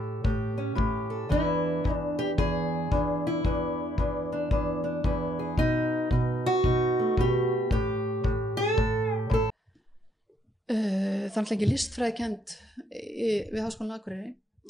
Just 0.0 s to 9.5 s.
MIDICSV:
0, 0, Header, 1, 3, 480
1, 0, Start_track
1, 0, Tempo, 533333
1, 1178, Time_signature, 4, 2, 24, 8
1, 8554, End_track
2, 0, Start_track
2, 0, Title_t, "Steel-string acoustic guitar"
2, 0, Program_c, 0, 25
2, 0, Note_on_c, 0, 45, 65
2, 0, Note_on_c, 0, 67, 48
2, 0, Note_on_c, 0, 69, 102
2, 206, Note_off_c, 0, 45, 0
2, 212, Note_off_c, 0, 67, 0
2, 216, Note_on_c, 0, 45, 75
2, 223, Note_on_c, 0, 67, 48
2, 519, Note_on_c, 0, 61, 47
2, 667, Note_off_c, 0, 45, 0
2, 676, Note_off_c, 0, 67, 0
2, 678, Note_on_c, 0, 45, 75
2, 686, Note_on_c, 0, 67, 48
2, 980, Note_off_c, 0, 69, 0
2, 990, Note_on_c, 0, 69, 50
2, 1147, Note_off_c, 0, 45, 0
2, 1151, Note_off_c, 0, 67, 0
2, 1152, Note_off_c, 0, 69, 0
2, 1157, Note_off_c, 0, 61, 0
2, 1162, Note_on_c, 0, 40, 69
2, 1168, Note_on_c, 0, 52, 46
2, 1175, Note_on_c, 0, 62, 47
2, 1188, Note_on_c, 0, 64, 91
2, 1654, Note_off_c, 0, 40, 0
2, 1658, Note_on_c, 0, 40, 71
2, 1755, Note_off_c, 0, 62, 0
2, 1755, Note_off_c, 0, 64, 0
2, 1755, Note_on_c, 0, 62, 91
2, 1964, Note_off_c, 0, 62, 0
2, 1968, Note_on_c, 0, 67, 101
2, 2073, Note_off_c, 0, 67, 0
2, 2137, Note_off_c, 0, 40, 0
2, 2140, Note_on_c, 0, 40, 74
2, 2146, Note_on_c, 0, 68, 98
2, 2611, Note_off_c, 0, 40, 0
2, 2621, Note_on_c, 0, 40, 73
2, 2624, Note_on_c, 0, 62, 47
2, 2924, Note_off_c, 0, 68, 0
2, 2941, Note_on_c, 0, 64, 82
2, 3079, Note_off_c, 0, 62, 0
2, 3089, Note_off_c, 0, 40, 0
2, 3100, Note_on_c, 0, 40, 71
2, 3108, Note_on_c, 0, 62, 45
2, 3573, Note_off_c, 0, 40, 0
2, 3581, Note_off_c, 0, 62, 0
2, 3584, Note_on_c, 0, 40, 65
2, 3592, Note_on_c, 0, 62, 42
2, 3881, Note_off_c, 0, 62, 0
2, 3892, Note_on_c, 0, 62, 48
2, 4054, Note_off_c, 0, 40, 0
2, 4055, Note_off_c, 0, 62, 0
2, 4064, Note_on_c, 0, 40, 71
2, 4068, Note_on_c, 0, 62, 54
2, 4344, Note_off_c, 0, 62, 0
2, 4355, Note_on_c, 0, 62, 45
2, 4527, Note_off_c, 0, 40, 0
2, 4535, Note_off_c, 0, 64, 0
2, 4538, Note_on_c, 0, 40, 72
2, 4546, Note_on_c, 0, 64, 49
2, 4853, Note_on_c, 0, 68, 46
2, 4995, Note_off_c, 0, 62, 0
2, 5001, Note_off_c, 0, 64, 0
2, 5004, Note_off_c, 0, 68, 0
2, 5013, Note_off_c, 0, 52, 0
2, 5019, Note_off_c, 0, 40, 0
2, 5023, Note_on_c, 0, 47, 62
2, 5028, Note_on_c, 0, 63, 98
2, 5492, Note_off_c, 0, 47, 0
2, 5500, Note_off_c, 0, 63, 0
2, 5503, Note_on_c, 0, 47, 63
2, 5511, Note_on_c, 0, 63, 47
2, 5818, Note_on_c, 0, 66, 108
2, 5969, Note_off_c, 0, 47, 0
2, 5971, Note_off_c, 0, 63, 0
2, 5979, Note_on_c, 0, 47, 75
2, 5982, Note_on_c, 0, 63, 51
2, 6294, Note_on_c, 0, 57, 46
2, 6453, Note_off_c, 0, 47, 0
2, 6461, Note_off_c, 0, 63, 0
2, 6464, Note_on_c, 0, 47, 72
2, 6485, Note_on_c, 0, 67, 102
2, 6770, Note_off_c, 0, 66, 0
2, 6939, Note_off_c, 0, 67, 0
2, 6942, Note_off_c, 0, 47, 0
2, 6944, Note_on_c, 0, 45, 72
2, 6950, Note_on_c, 0, 67, 99
2, 7402, Note_off_c, 0, 45, 0
2, 7413, Note_on_c, 0, 45, 70
2, 7714, Note_on_c, 0, 69, 116
2, 7883, Note_off_c, 0, 45, 0
2, 7894, Note_on_c, 0, 45, 77
2, 7905, Note_off_c, 0, 67, 0
2, 8236, Note_off_c, 0, 69, 0
2, 8236, Note_on_c, 0, 67, 116
2, 8356, Note_off_c, 0, 45, 0
2, 8367, Note_on_c, 0, 45, 75
2, 8376, Note_off_c, 0, 67, 0
2, 8402, Note_on_c, 0, 69, 88
2, 8554, Note_off_c, 0, 45, 0
2, 8554, Note_off_c, 0, 57, 0
2, 8554, Note_off_c, 0, 69, 0
2, 8554, End_track
3, 0, Start_track
3, 0, Title_t, "Drums"
3, 222, Note_on_c, 9, 36, 68
3, 312, Note_off_c, 9, 36, 0
3, 705, Note_on_c, 9, 36, 65
3, 795, Note_off_c, 9, 36, 0
3, 1186, Note_on_c, 9, 36, 67
3, 1276, Note_off_c, 9, 36, 0
3, 1667, Note_on_c, 9, 36, 54
3, 1757, Note_off_c, 9, 36, 0
3, 2145, Note_on_c, 9, 36, 75
3, 2235, Note_off_c, 9, 36, 0
3, 2625, Note_on_c, 9, 36, 68
3, 2715, Note_off_c, 9, 36, 0
3, 3102, Note_on_c, 9, 36, 62
3, 3192, Note_off_c, 9, 36, 0
3, 3582, Note_on_c, 9, 36, 58
3, 3672, Note_off_c, 9, 36, 0
3, 4059, Note_on_c, 9, 36, 74
3, 4149, Note_off_c, 9, 36, 0
3, 4539, Note_on_c, 9, 36, 60
3, 4629, Note_off_c, 9, 36, 0
3, 5018, Note_on_c, 9, 36, 62
3, 5108, Note_off_c, 9, 36, 0
3, 5497, Note_on_c, 9, 36, 58
3, 5587, Note_off_c, 9, 36, 0
3, 5976, Note_on_c, 9, 36, 65
3, 6066, Note_off_c, 9, 36, 0
3, 6457, Note_on_c, 9, 36, 60
3, 6547, Note_off_c, 9, 36, 0
3, 6938, Note_on_c, 9, 36, 67
3, 7028, Note_off_c, 9, 36, 0
3, 7420, Note_on_c, 9, 36, 58
3, 7510, Note_off_c, 9, 36, 0
3, 7900, Note_on_c, 9, 36, 77
3, 7990, Note_off_c, 9, 36, 0
3, 8383, Note_on_c, 9, 36, 68
3, 8473, Note_off_c, 9, 36, 0
3, 8554, End_track
0, 0, End_of_file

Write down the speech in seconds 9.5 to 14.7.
uh, þannig ekki listfræðikend við Háskólan á Akureyri